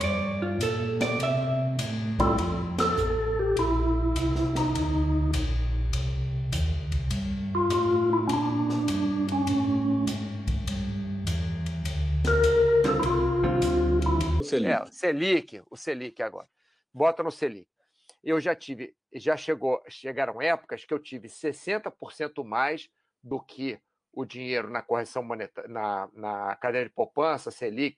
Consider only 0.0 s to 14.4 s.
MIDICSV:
0, 0, Header, 1, 5, 480
1, 0, Start_track
1, 0, Key_signature, -1, "major"
1, 0, Tempo, 591133
1, 13, Time_signature, 4, 2, 24, 8
1, 11694, End_track
2, 0, Start_track
2, 0, Title_t, "Hollow-body jazz guitar"
2, 0, Program_c, 0, 26
2, 29, Note_on_c, 0, 74, 93
2, 336, Note_off_c, 0, 74, 0
2, 343, Note_on_c, 0, 65, 49
2, 490, Note_off_c, 0, 65, 0
2, 509, Note_on_c, 0, 69, 71
2, 816, Note_off_c, 0, 69, 0
2, 826, Note_on_c, 0, 74, 97
2, 972, Note_off_c, 0, 74, 0
2, 999, Note_on_c, 0, 76, 98
2, 1186, Note_off_c, 0, 76, 0
2, 10430, Note_on_c, 0, 50, 58
2, 10434, Note_on_c, 0, 55, 60
2, 10438, Note_on_c, 0, 60, 67
2, 10439, Note_on_c, 0, 65, 66
2, 10567, Note_off_c, 0, 50, 0
2, 10569, Note_off_c, 0, 55, 0
2, 10571, Note_off_c, 0, 60, 0
2, 10571, Note_off_c, 0, 65, 0
2, 10909, Note_on_c, 0, 55, 56
2, 10911, Note_on_c, 0, 50, 49
2, 10915, Note_on_c, 0, 60, 64
2, 10915, Note_on_c, 0, 65, 67
2, 11509, Note_off_c, 0, 55, 0
2, 11510, Note_off_c, 0, 50, 0
2, 11512, Note_off_c, 0, 60, 0
2, 11512, Note_off_c, 0, 65, 0
2, 11694, End_track
3, 0, Start_track
3, 0, Title_t, "Tonewheel organ"
3, 0, Program_c, 1, 16
3, 1784, Note_on_c, 1, 55, 82
3, 1786, Note_on_c, 1, 64, 79
3, 1788, Note_on_c, 1, 60, 75
3, 1788, Note_on_c, 1, 65, 78
3, 1796, Note_on_c, 1, 69, 91
3, 1920, Note_off_c, 1, 55, 0
3, 1921, Note_off_c, 1, 64, 0
3, 1922, Note_off_c, 1, 60, 0
3, 1922, Note_off_c, 1, 65, 0
3, 1926, Note_off_c, 1, 69, 0
3, 2275, Note_on_c, 1, 69, 101
3, 2756, Note_on_c, 1, 67, 89
3, 2761, Note_off_c, 1, 69, 0
3, 2892, Note_off_c, 1, 67, 0
3, 2915, Note_on_c, 1, 64, 87
3, 3679, Note_off_c, 1, 64, 0
3, 3714, Note_on_c, 1, 63, 63
3, 4311, Note_off_c, 1, 63, 0
3, 6130, Note_on_c, 1, 65, 87
3, 6274, Note_off_c, 1, 65, 0
3, 6284, Note_on_c, 1, 65, 98
3, 6576, Note_off_c, 1, 65, 0
3, 6602, Note_on_c, 1, 64, 89
3, 6652, Note_off_c, 1, 64, 0
3, 6720, Note_on_c, 1, 61, 64
3, 6749, Note_off_c, 1, 61, 0
3, 6767, Note_on_c, 1, 62, 85
3, 7528, Note_off_c, 1, 62, 0
3, 7569, Note_on_c, 1, 61, 68
3, 8161, Note_off_c, 1, 61, 0
3, 9967, Note_on_c, 1, 70, 98
3, 10404, Note_off_c, 1, 70, 0
3, 10458, Note_on_c, 1, 69, 96
3, 10504, Note_off_c, 1, 69, 0
3, 10553, Note_on_c, 1, 64, 59
3, 10585, Note_off_c, 1, 64, 0
3, 10603, Note_on_c, 1, 65, 91
3, 11362, Note_off_c, 1, 65, 0
3, 11418, Note_on_c, 1, 64, 64
3, 11545, Note_off_c, 1, 64, 0
3, 11694, End_track
4, 0, Start_track
4, 0, Title_t, "Tonewheel organ"
4, 0, Program_c, 2, 16
4, 2, Note_on_c, 2, 43, 91
4, 472, Note_off_c, 2, 43, 0
4, 484, Note_on_c, 2, 46, 91
4, 953, Note_off_c, 2, 46, 0
4, 967, Note_on_c, 2, 48, 89
4, 1435, Note_off_c, 2, 48, 0
4, 1451, Note_on_c, 2, 45, 98
4, 1917, Note_off_c, 2, 45, 0
4, 1933, Note_on_c, 2, 41, 77
4, 2399, Note_off_c, 2, 41, 0
4, 2403, Note_on_c, 2, 33, 70
4, 2874, Note_off_c, 2, 33, 0
4, 2886, Note_on_c, 2, 34, 80
4, 3356, Note_off_c, 2, 34, 0
4, 3367, Note_on_c, 2, 36, 87
4, 3837, Note_off_c, 2, 36, 0
4, 3853, Note_on_c, 2, 38, 78
4, 4321, Note_off_c, 2, 38, 0
4, 4323, Note_on_c, 2, 34, 72
4, 4797, Note_off_c, 2, 34, 0
4, 4806, Note_on_c, 2, 36, 86
4, 5278, Note_off_c, 2, 36, 0
4, 5294, Note_on_c, 2, 39, 96
4, 5451, Note_on_c, 2, 38, 52
4, 5452, Note_off_c, 2, 39, 0
4, 5615, Note_off_c, 2, 38, 0
4, 5619, Note_on_c, 2, 36, 63
4, 5769, Note_off_c, 2, 36, 0
4, 5769, Note_on_c, 2, 43, 83
4, 6241, Note_off_c, 2, 43, 0
4, 6252, Note_on_c, 2, 45, 71
4, 6723, Note_off_c, 2, 45, 0
4, 6739, Note_on_c, 2, 46, 91
4, 7207, Note_off_c, 2, 46, 0
4, 7220, Note_on_c, 2, 43, 80
4, 7687, Note_off_c, 2, 43, 0
4, 7703, Note_on_c, 2, 45, 77
4, 8169, Note_off_c, 2, 45, 0
4, 8173, Note_on_c, 2, 44, 75
4, 8643, Note_off_c, 2, 44, 0
4, 8658, Note_on_c, 2, 43, 74
4, 9126, Note_off_c, 2, 43, 0
4, 9134, Note_on_c, 2, 40, 84
4, 9603, Note_off_c, 2, 40, 0
4, 9615, Note_on_c, 2, 38, 73
4, 10084, Note_off_c, 2, 38, 0
4, 10092, Note_on_c, 2, 37, 68
4, 10561, Note_off_c, 2, 37, 0
4, 10573, Note_on_c, 2, 36, 79
4, 11041, Note_off_c, 2, 36, 0
4, 11054, Note_on_c, 2, 38, 84
4, 11521, Note_off_c, 2, 38, 0
4, 11529, Note_on_c, 2, 39, 79
4, 11694, Note_off_c, 2, 39, 0
4, 11694, End_track
5, 0, Start_track
5, 0, Title_t, "Drums"
5, 6, Note_on_c, 9, 51, 74
5, 87, Note_off_c, 9, 51, 0
5, 492, Note_on_c, 9, 44, 52
5, 492, Note_on_c, 9, 51, 71
5, 574, Note_off_c, 9, 44, 0
5, 574, Note_off_c, 9, 51, 0
5, 818, Note_on_c, 9, 38, 59
5, 818, Note_on_c, 9, 51, 52
5, 899, Note_off_c, 9, 38, 0
5, 899, Note_off_c, 9, 51, 0
5, 973, Note_on_c, 9, 51, 58
5, 1055, Note_off_c, 9, 51, 0
5, 1451, Note_on_c, 9, 44, 59
5, 1451, Note_on_c, 9, 51, 79
5, 1533, Note_off_c, 9, 44, 0
5, 1533, Note_off_c, 9, 51, 0
5, 1777, Note_on_c, 9, 36, 67
5, 1783, Note_on_c, 9, 51, 43
5, 1859, Note_off_c, 9, 36, 0
5, 1864, Note_off_c, 9, 51, 0
5, 1935, Note_on_c, 9, 51, 59
5, 2016, Note_off_c, 9, 51, 0
5, 2261, Note_on_c, 9, 38, 67
5, 2261, Note_on_c, 9, 51, 59
5, 2342, Note_off_c, 9, 38, 0
5, 2342, Note_off_c, 9, 51, 0
5, 2413, Note_on_c, 9, 44, 50
5, 2494, Note_off_c, 9, 44, 0
5, 2896, Note_on_c, 9, 51, 53
5, 2977, Note_off_c, 9, 51, 0
5, 3376, Note_on_c, 9, 44, 52
5, 3376, Note_on_c, 9, 51, 59
5, 3458, Note_off_c, 9, 44, 0
5, 3458, Note_off_c, 9, 51, 0
5, 3534, Note_on_c, 9, 38, 28
5, 3616, Note_off_c, 9, 38, 0
5, 3696, Note_on_c, 9, 38, 38
5, 3704, Note_on_c, 9, 51, 44
5, 3777, Note_off_c, 9, 38, 0
5, 3785, Note_off_c, 9, 51, 0
5, 3859, Note_on_c, 9, 51, 57
5, 3941, Note_off_c, 9, 51, 0
5, 4332, Note_on_c, 9, 44, 42
5, 4332, Note_on_c, 9, 51, 69
5, 4413, Note_off_c, 9, 44, 0
5, 4413, Note_off_c, 9, 51, 0
5, 4816, Note_on_c, 9, 51, 63
5, 4897, Note_off_c, 9, 51, 0
5, 5298, Note_on_c, 9, 44, 53
5, 5298, Note_on_c, 9, 51, 60
5, 5379, Note_off_c, 9, 44, 0
5, 5379, Note_off_c, 9, 51, 0
5, 5618, Note_on_c, 9, 51, 39
5, 5699, Note_off_c, 9, 51, 0
5, 5769, Note_on_c, 9, 51, 62
5, 5850, Note_off_c, 9, 51, 0
5, 6255, Note_on_c, 9, 44, 54
5, 6255, Note_on_c, 9, 51, 60
5, 6336, Note_off_c, 9, 44, 0
5, 6336, Note_off_c, 9, 51, 0
5, 6733, Note_on_c, 9, 51, 57
5, 6814, Note_off_c, 9, 51, 0
5, 7058, Note_on_c, 9, 38, 30
5, 7139, Note_off_c, 9, 38, 0
5, 7210, Note_on_c, 9, 44, 50
5, 7210, Note_on_c, 9, 51, 64
5, 7291, Note_off_c, 9, 44, 0
5, 7291, Note_off_c, 9, 51, 0
5, 7539, Note_on_c, 9, 51, 40
5, 7620, Note_off_c, 9, 51, 0
5, 7690, Note_on_c, 9, 51, 58
5, 7771, Note_off_c, 9, 51, 0
5, 8179, Note_on_c, 9, 44, 50
5, 8179, Note_on_c, 9, 51, 57
5, 8260, Note_off_c, 9, 44, 0
5, 8260, Note_off_c, 9, 51, 0
5, 8505, Note_on_c, 9, 51, 41
5, 8506, Note_on_c, 9, 36, 55
5, 8586, Note_off_c, 9, 51, 0
5, 8587, Note_off_c, 9, 36, 0
5, 8667, Note_on_c, 9, 51, 58
5, 8748, Note_off_c, 9, 51, 0
5, 9149, Note_on_c, 9, 44, 50
5, 9149, Note_on_c, 9, 51, 62
5, 9231, Note_off_c, 9, 44, 0
5, 9231, Note_off_c, 9, 51, 0
5, 9470, Note_on_c, 9, 51, 38
5, 9551, Note_off_c, 9, 51, 0
5, 9625, Note_on_c, 9, 51, 59
5, 9706, Note_off_c, 9, 51, 0
5, 9943, Note_on_c, 9, 38, 44
5, 9943, Note_on_c, 9, 51, 36
5, 10024, Note_off_c, 9, 38, 0
5, 10024, Note_off_c, 9, 51, 0
5, 10098, Note_on_c, 9, 44, 52
5, 10098, Note_on_c, 9, 51, 63
5, 10179, Note_off_c, 9, 44, 0
5, 10179, Note_off_c, 9, 51, 0
5, 10426, Note_on_c, 9, 38, 32
5, 10426, Note_on_c, 9, 51, 36
5, 10507, Note_off_c, 9, 38, 0
5, 10507, Note_off_c, 9, 51, 0
5, 10579, Note_on_c, 9, 51, 57
5, 10661, Note_off_c, 9, 51, 0
5, 10904, Note_on_c, 9, 36, 37
5, 10985, Note_off_c, 9, 36, 0
5, 11058, Note_on_c, 9, 44, 59
5, 11058, Note_on_c, 9, 51, 61
5, 11139, Note_off_c, 9, 44, 0
5, 11139, Note_off_c, 9, 51, 0
5, 11384, Note_on_c, 9, 51, 41
5, 11465, Note_off_c, 9, 51, 0
5, 11535, Note_on_c, 9, 51, 54
5, 11616, Note_off_c, 9, 51, 0
5, 11694, End_track
0, 0, End_of_file